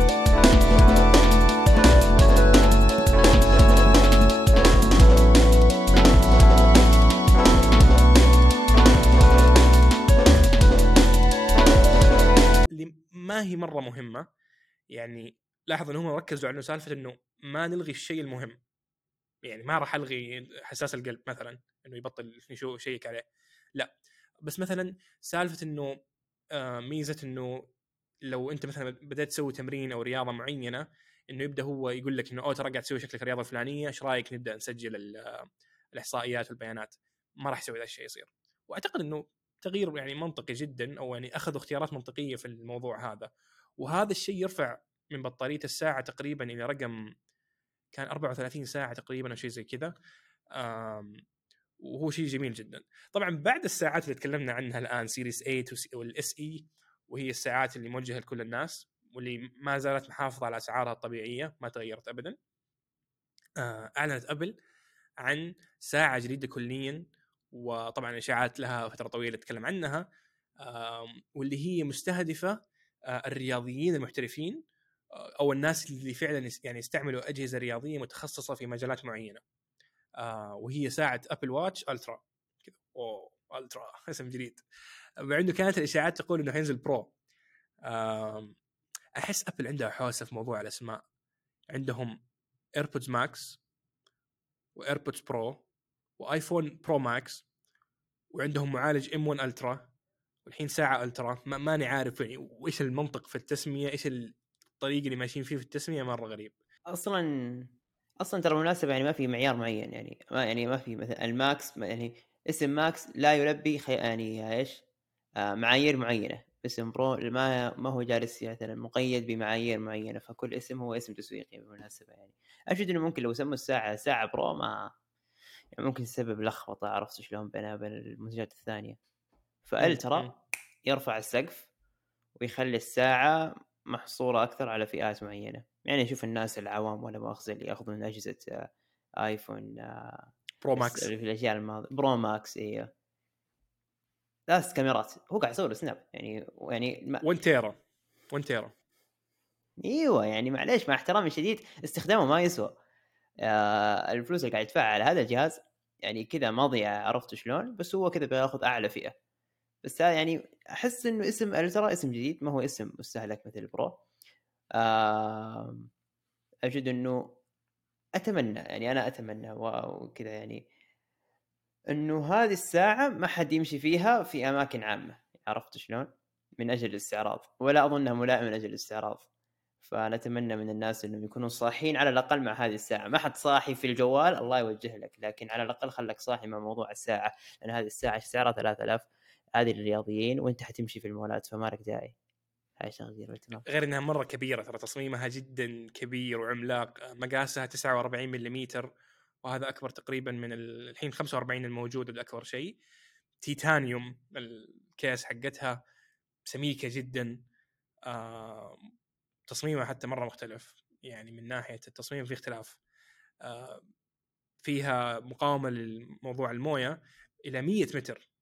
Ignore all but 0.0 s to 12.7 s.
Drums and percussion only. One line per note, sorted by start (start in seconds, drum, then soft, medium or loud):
0.00 cabasa soft
0.09 closed hi-hat medium
0.26 kick medium
0.26 closed hi-hat medium
0.26 muted conga medium
0.26 cabasa medium
0.44 snare loud
0.44 closed hi-hat medium
0.53 kick loud
0.53 snare soft
0.53 muted conga medium
0.61 closed hi-hat medium
0.61 open hi-hat medium
0.61 cabasa medium
0.70 snare soft
0.70 high conga medium
0.78 kick loud
0.78 closed hi-hat loud
0.78 closed hi-hat medium
0.88 snare medium
0.88 muted conga medium
0.88 high conga medium
0.88 cabasa soft
0.96 snare soft
0.96 closed hi-hat medium
0.96 cabasa medium
1.14 snare loud
1.14 closed hi-hat medium
1.14 muted conga medium
1.23 snare soft
1.23 closed hi-hat soft
1.23 cabasa soft
1.31 closed hi-hat medium
1.31 open hi-hat medium
1.31 high conga medium
1.31 cabasa medium
1.41 closed hi-hat soft
1.41 cabasa soft
1.49 closed hi-hat medium
1.49 muted conga soft
1.66 kick loud
1.66 closed hi-hat medium
1.66 cabasa medium
1.75 snare soft
1.75 muted conga medium
1.84 snare loud
1.84 closed hi-hat medium
1.84 closed hi-hat loud
1.93 kick medium
1.93 snare soft
2.02 closed hi-hat medium
2.02 cabasa medium
2.10 muted conga soft
2.19 kick loud
2.19 closed hi-hat loud
2.28 snare medium
2.28 high conga medium
2.28 cabasa soft
2.36 closed hi-hat medium
2.36 muted conga medium
2.36 cabasa medium
2.45 high conga medium
2.54 snare loud
2.54 closed hi-hat medium
2.54 closed hi-hat loud
2.63 snare soft
2.63 cabasa soft
2.72 closed hi-hat medium
2.72 muted conga soft
2.72 high conga medium
2.72 cabasa medium
2.81 cabasa soft
2.89 closed hi-hat loud
2.89 closed hi-hat medium
2.98 muted conga medium
3.06 kick medium
3.06 closed hi-hat medium
3.06 cabasa medium
3.24 snare loud
3.24 closed hi-hat medium
3.33 kick loud
3.33 snare soft
3.33 muted conga medium
3.41 closed hi-hat medium
3.41 open hi-hat medium
3.41 cabasa medium
3.51 snare soft
3.51 high conga medium
3.59 kick loud
3.59 closed hi-hat medium
3.59 closed hi-hat loud
3.59 muted conga medium
3.68 snare soft
3.68 high conga medium
3.68 cabasa soft
3.77 snare soft
3.77 closed hi-hat medium
3.77 cabasa medium
3.86 high conga medium
3.94 snare loud
3.94 closed hi-hat loud
3.94 closed hi-hat medium
3.94 muted conga medium
4.04 snare soft
4.04 closed hi-hat soft
4.04 cabasa soft
4.12 snare medium
4.12 closed hi-hat medium
4.12 open hi-hat medium
4.12 high conga medium
4.12 cabasa medium
4.21 closed hi-hat soft
4.21 muted conga medium
4.21 cabasa soft
4.30 closed hi-hat loud
4.30 closed hi-hat medium
4.46 kick loud
4.46 closed hi-hat medium
4.46 cabasa medium
4.56 snare soft
4.56 muted conga soft
4.64 snare loud
4.64 closed hi-hat medium
4.64 closed hi-hat loud
4.73 kick medium
4.73 snare soft
4.82 closed hi-hat medium
4.82 muted conga medium
4.82 cabasa medium
4.91 snare medium
5.00 kick loud
5.00 closed hi-hat loud
5.00 closed hi-hat medium
5.00 ride bell medium
5.08 snare medium
5.17 closed hi-hat medium
5.17 ride bell medium
5.17 cabasa medium
5.35 snare loud
5.35 closed hi-hat loud
5.35 ride bell medium
5.44 cabasa soft
5.52 closed hi-hat medium
5.52 ride bell medium
5.52 cabasa medium
5.62 closed hi-hat soft
5.70 closed hi-hat medium
5.70 ride bell medium
5.87 closed hi-hat medium
5.87 ride bell medium
5.87 cabasa medium
5.97 snare medium
6.05 snare loud
6.05 closed hi-hat loud
6.05 closed hi-hat medium
6.05 ride bell medium
6.14 kick loud
6.22 closed hi-hat medium
6.22 open hi-hat medium
6.22 ride bell medium
6.22 cabasa medium
6.31 snare soft
6.31 closed hi-hat soft
6.40 kick loud
6.40 closed hi-hat loud
6.40 ride bell medium
6.49 snare medium
6.57 snare soft
6.57 closed hi-hat medium
6.57 ride bell soft
6.57 cabasa medium
6.75 snare loud
6.75 closed hi-hat medium
6.75 closed hi-hat loud
6.75 ride bell medium
6.84 closed hi-hat soft
6.84 cabasa soft
6.93 closed hi-hat medium
6.93 open hi-hat medium
6.93 ride bell medium
6.93 cabasa medium
7.02 closed hi-hat soft
7.10 snare soft
7.10 closed hi-hat medium
7.10 ride bell medium
7.28 kick loud
7.28 closed hi-hat medium
7.28 ride bell medium
7.28 cabasa medium
7.37 snare soft
7.45 snare loud
7.45 closed hi-hat medium
7.45 closed hi-hat loud
7.45 ride bell medium
7.54 kick medium
7.54 snare soft
7.63 closed hi-hat medium
7.63 ride bell medium
7.63 cabasa medium
7.72 snare medium
7.72 closed hi-hat soft
7.80 kick loud
7.80 closed hi-hat medium
7.80 ride bell medium
7.89 snare medium
7.98 closed hi-hat medium
7.98 ride bell medium
7.98 cabasa medium
8.15 snare loud
8.15 closed hi-hat medium
8.15 closed hi-hat loud
8.15 ride bell medium
8.25 cabasa soft
8.33 closed hi-hat medium
8.33 ride bell medium
8.33 cabasa medium
8.42 closed hi-hat soft
8.50 closed hi-hat medium
8.50 ride bell medium
8.68 closed hi-hat medium
8.68 ride bell medium
8.68 cabasa medium
8.77 snare medium
8.86 snare loud
8.86 closed hi-hat medium
8.86 closed hi-hat loud
8.86 ride bell medium
8.95 kick loud
9.03 closed hi-hat medium
9.03 open hi-hat medium
9.03 ride bell medium
9.03 cabasa medium
9.12 snare soft
9.12 closed hi-hat soft
9.21 kick loud
9.21 closed hi-hat loud
9.21 closed hi-hat medium
9.21 ride bell medium
9.30 snare medium
9.30 cabasa soft
9.38 snare soft
9.38 closed hi-hat medium
9.38 ride bell medium
9.38 cabasa medium
9.48 closed hi-hat soft
9.56 snare loud
9.56 closed hi-hat loud
9.56 closed hi-hat medium
9.56 ride bell medium
9.64 closed hi-hat soft
9.64 cabasa soft
9.73 closed hi-hat medium
9.73 open hi-hat medium
9.73 ride bell medium
9.73 cabasa medium
9.82 closed hi-hat soft
9.91 snare soft
9.91 closed hi-hat medium
9.91 ride bell medium
10.08 kick loud
10.08 closed hi-hat medium
10.08 ride bell medium
10.08 cabasa medium
10.18 snare soft
10.26 snare loud
10.26 closed hi-hat medium
10.26 ride bell medium
10.35 kick medium
10.35 snare soft
10.35 cabasa soft
10.44 closed hi-hat medium
10.44 ride bell medium
10.44 cabasa medium
10.53 snare soft
10.53 closed hi-hat soft
10.61 kick loud
10.61 closed hi-hat medium
10.61 ride bell medium
10.70 snare medium
10.78 closed hi-hat medium
10.78 ride bell medium
10.78 cabasa medium
10.96 snare loud
10.96 closed hi-hat medium
10.96 ride bell medium
11.05 cabasa soft
11.14 closed hi-hat medium
11.14 ride bell medium
11.14 cabasa medium
11.23 closed hi-hat soft
11.31 closed hi-hat medium
11.31 ride bell medium
11.49 closed hi-hat medium
11.49 ride bell medium
11.49 cabasa medium
11.58 snare medium
11.66 snare loud
11.66 closed hi-hat medium
11.66 ride bell medium
11.75 kick loud
11.84 closed hi-hat medium
11.84 open hi-hat medium
11.84 ride bell medium
11.84 cabasa medium
11.93 snare soft
11.93 closed hi-hat soft
12.01 kick loud
12.01 closed hi-hat loud
12.01 closed hi-hat medium
12.01 ride bell medium
12.11 snare medium
12.19 snare soft
12.19 closed hi-hat medium
12.19 ride bell medium
12.19 cabasa medium
12.37 snare loud
12.37 closed hi-hat medium
12.37 ride bell medium
12.45 closed hi-hat soft
12.45 cabasa soft
12.54 closed hi-hat medium
12.54 open hi-hat medium
12.54 ride bell medium
12.54 cabasa medium